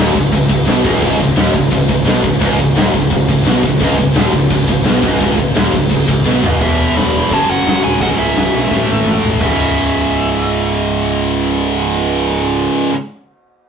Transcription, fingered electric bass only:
0.00 0.14 D#1 loud
0.15 0.31 C#1 medium
0.32 0.49 C#1 medium
0.50 0.66 C#1 medium
0.68 0.84 B1 medium
0.85 1.01 C#1 loud
1.03 1.18 C#1 loud
1.20 1.36 C#1 medium
1.36 1.53 D#1 loud
1.54 1.70 C#1 medium
1.72 1.88 C#1 medium
1.89 2.05 C#1 medium
2.06 2.22 B1 loud
2.24 2.40 C#1 medium
2.42 2.58 C#1 loud
2.59 2.75 C#1 medium
2.76 2.93 D#1 loud
2.94 3.10 C#1 medium
3.12 3.28 C#1 medium
3.29 3.45 C#1 medium
3.46 3.62 B1 loud
3.63 3.80 C#1 medium
3.80 3.97 C#1 loud
3.99 4.15 C#1 medium
4.16 4.32 D#1 loud
4.33 4.50 C#1 medium
4.50 4.67 C#1 medium
4.68 4.83 C#1 medium
4.84 5.01 B1 loud
5.03 5.19 C#1 loud
5.21 5.37 C#1 loud
5.38 5.54 C#1 medium
5.56 5.72 D#1 loud
5.73 5.89 C#1 medium
5.91 6.07 C#1 medium
6.08 6.24 C#1 medium
6.26 6.42 B1 medium
6.44 6.60 C#1 loud
6.61 6.73 E1 loud
6.79 6.90 E1 medium
6.97 7.08 E1 loud
7.14 7.25 E1 loud
7.31 7.42 F#1 medium
7.49 7.61 F#1 loud
7.66 7.78 F#1 loud
7.85 8.01 D#1 medium
8.01 8.13 C#1 loud
8.20 8.31 C#1 medium
8.37 8.48 C#1 loud
8.55 8.66 B1 medium
8.72 8.83 A1 medium
8.89 9.00 A1 medium
9.06 9.17 A1 medium
9.24 9.35 A1 medium
9.41 12.67 C#1 medium

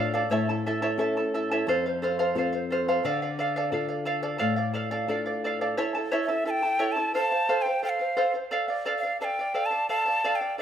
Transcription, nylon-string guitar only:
0.00 0.28 A2 medium
0.00 0.23 D4 soft
0.00 0.23 F4 soft
0.00 0.23 A4 soft
0.30 1.62 A2 medium
0.98 1.64 C#4 soft
0.98 1.64 E4 soft
0.98 1.65 A4 soft
1.67 2.99 F2 medium
2.35 3.01 C4 soft
2.35 3.01 F4 soft
2.35 3.02 A4 soft
3.04 4.37 D3 medium
3.72 4.38 D4 soft
3.72 4.38 F4 soft
3.72 4.39 A4 soft
4.41 5.74 A2 medium
5.08 5.75 D4 soft
5.08 5.75 F4 soft
5.08 5.76 A4 soft

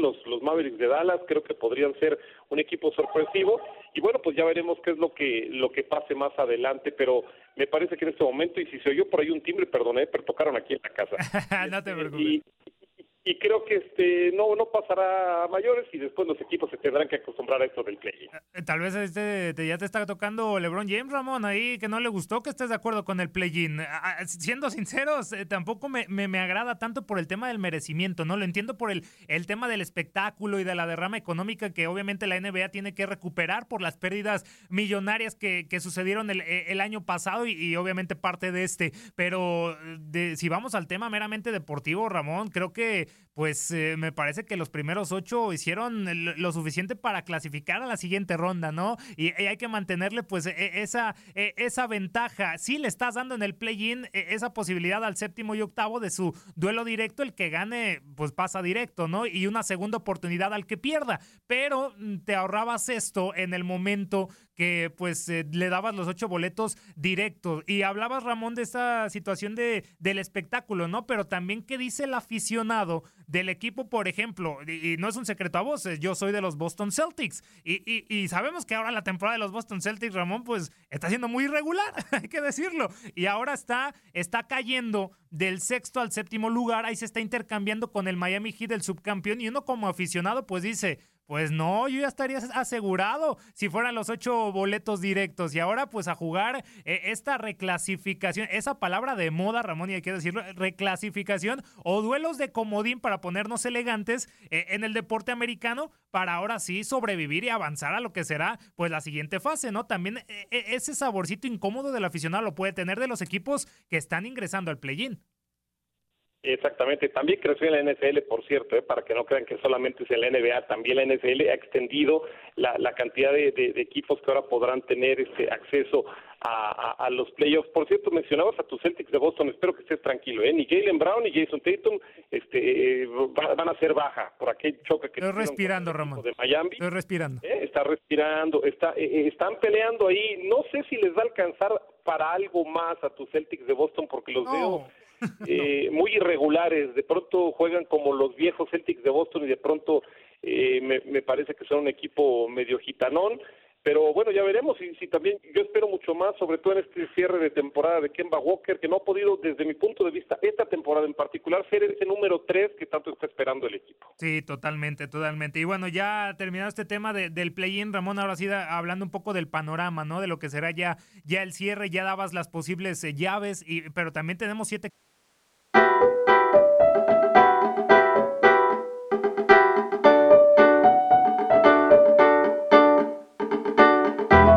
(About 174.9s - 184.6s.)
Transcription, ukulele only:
175.74 176.01 E4 medium
175.74 176.01 F#4 medium
175.74 176.00 G4 medium
175.74 176.02 B4 medium
176.01 176.23 G4 soft
176.27 176.54 E4 medium
176.27 176.55 F#4 medium
176.27 176.52 G4 medium
176.27 176.55 B4 medium
176.53 176.77 E4 soft
176.53 176.75 G4 soft
176.95 177.09 E4 soft
176.95 177.07 G4 soft
177.08 177.24 E4 medium
177.08 177.21 G4 soft
177.23 177.35 E4 soft
177.23 177.34 G4 soft
177.35 177.62 E4 medium
177.35 177.62 F#4 medium
177.35 177.60 G4 soft
177.35 177.62 B4 medium
177.61 177.78 E4 medium
177.61 177.76 G4 medium
177.77 177.89 E4 soft
177.77 177.88 G4 soft
177.89 178.16 E4 medium
177.89 178.16 F#4 medium
177.89 178.15 G4 medium
177.89 178.16 B4 medium
178.16 178.39 E4 soft
178.16 178.37 G4 soft
178.43 178.70 E4 medium
178.43 178.70 F#4 medium
178.43 178.69 G4 medium
178.43 178.70 B4 medium
178.70 178.93 E4 medium
178.70 178.91 G4 soft
179.11 179.24 E4 medium
179.11 179.22 G4 soft
179.23 179.38 E4 medium
179.23 179.36 G4 medium
179.37 179.49 E4 medium
179.37 179.48 G4 soft
179.49 179.76 E4 medium
179.49 179.77 F#4 medium
179.49 179.75 G4 medium
179.49 179.77 B4 medium
179.76 179.92 E4 medium
179.76 179.91 G4 medium
179.92 180.04 E4 soft
179.92 180.03 G4 soft
180.04 180.30 D4 medium
180.04 180.31 F#4 medium
180.04 180.29 A4 medium
180.04 180.31 D5 medium
180.30 180.53 D4 soft
180.30 180.52 A4 soft
180.57 180.84 D4 medium
180.57 180.84 F#4 medium
180.57 180.82 A4 medium
180.57 180.84 D5 medium
180.83 181.07 D4 medium
180.83 181.05 A4 soft
181.25 181.38 D4 soft
181.25 181.37 A4 soft
181.38 181.54 D4 medium
181.38 181.52 A4 medium
181.53 181.63 D4 soft
181.53 181.62 A4 soft
181.64 181.91 D4 medium
181.64 181.91 F#4 medium
181.64 181.90 A4 medium
181.64 181.92 D5 medium
181.91 182.07 D4 medium
181.91 182.04 A4 medium
182.05 182.18 D4 soft
182.05 182.17 A4 soft
182.19 182.44 D4 medium
182.19 182.45 F#4 medium
182.19 182.43 A4 medium
182.19 182.46 D5 medium
182.44 182.67 D4 soft
182.44 182.66 A4 soft
182.71 182.98 D4 medium
182.71 182.99 F#4 medium
182.71 182.97 A4 medium
182.71 182.99 D5 medium
182.98 183.21 D4 medium
182.98 183.20 A4 medium
183.40 183.52 D4 soft
183.40 183.50 A4 soft
183.51 183.66 D4 medium
183.51 183.64 A4 medium
183.65 183.77 D4 medium
183.65 183.76 A4 soft
183.78 184.05 D4 medium
183.78 184.05 F#4 medium
183.78 184.03 A4 medium
183.78 184.05 D5 medium
184.05 184.20 D4 medium
184.05 184.17 A4 medium
184.18 184.31 D4 soft
184.18 184.30 A4 soft
184.30 184.46 E4 medium
184.30 184.45 F#4 medium
184.30 184.45 G4 medium
184.30 184.44 B4 medium
184.45 184.56 E4 soft
184.45 184.56 F#4 soft
184.45 184.56 B4 soft

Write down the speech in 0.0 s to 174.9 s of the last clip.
los, los Mavericks de Dallas, creo que podrían ser un equipo sorpresivo. Y bueno, pues ya veremos qué es lo que, lo que pase más adelante, pero me parece que en este momento, y si se oyó por ahí un timbre, perdoné, pero tocaron aquí en la casa. no te este, preocupes y creo que este no no pasará a mayores y después los equipos se tendrán que acostumbrar a esto del play. Eh, tal vez este ya te está tocando LeBron James Ramón ahí que no le gustó que estés de acuerdo con el play-in. Siendo sinceros, eh, tampoco me, me, agrada tanto por el tema del merecimiento, ¿no? Lo entiendo por el, el tema del espectáculo y de la derrama económica que obviamente la NBA tiene que recuperar por las pérdidas millonarias que, que sucedieron el, el, año pasado y, obviamente parte de este. Pero de, si vamos al tema meramente deportivo, Ramón, creo que pues eh, me parece que los primeros ocho hicieron lo suficiente para clasificar a la siguiente ronda, ¿no? Y, hay que mantenerle pues e, esa, e, esa ventaja. Si le estás dando en el play-in e, esa posibilidad al séptimo y octavo de su duelo directo, el que gane pues pasa directo, ¿no? Y una segunda oportunidad al que pierda. Pero mm, te ahorrabas esto en el momento que pues eh, le dabas los ocho boletos directos. Y hablabas, Ramón, de esa situación de, del espectáculo, ¿no? Pero también qué dice el aficionado del equipo, por ejemplo, y, no es un secreto a voces, yo soy de los Boston Celtics. Y, y, sabemos que ahora la temporada de los Boston Celtics, Ramón, pues está siendo muy irregular, hay que decirlo. Y ahora está, está cayendo del sexto al séptimo lugar, ahí se está intercambiando con el Miami Heat, el subcampeón, y uno como aficionado, pues dice, pues no, yo ya estaría asegurado si fueran los ocho boletos directos. Y ahora, pues a jugar eh, esta reclasificación, esa palabra de moda, Ramón, y hay que decirlo, reclasificación o duelos de comodín para ponernos elegantes eh, en el deporte americano, para ahora sí sobrevivir y avanzar a lo que será, pues la siguiente fase, ¿no? También eh, ese saborcito incómodo del aficionado lo puede tener de los equipos que están ingresando al play-in. Exactamente, también creció en la NFL, por cierto, ¿eh? para que no crean que solamente es en la NBA, también la NFL ha extendido la, la cantidad de, equipos que ahora podrán tener este acceso a, los playoffs. Por cierto, mencionabas a tus Celtics de Boston, espero que estés tranquilo, ¿eh? ni Jalen Brown ni Jason Tatum este, eh, van a ser baja por aquel choque que Estoy respirando, Ramón. de Miami. Estoy respirando. ¿Eh? Está respirando, está, están peleando ahí. No sé si les va a alcanzar para algo más a tus Celtics de Boston porque los veo eh, muy irregulares. De pronto juegan como los viejos Celtics de Boston y de pronto eh, me, me, parece que son un equipo medio gitanón. Pero bueno, ya veremos y si también yo espero mucho más, sobre todo en este cierre de temporada de Kemba Walker, que no ha podido, desde mi punto de vista, esta temporada en particular, ser ese número 3 que tanto está esperando el equipo. Sí, totalmente, totalmente. Y bueno, ya terminado este tema del play-in, Ramón, ahora sí hablando un poco del panorama, ¿no? De lo que será ya, ya el cierre, ya dabas las posibles eh, llaves, y, pero también tenemos siete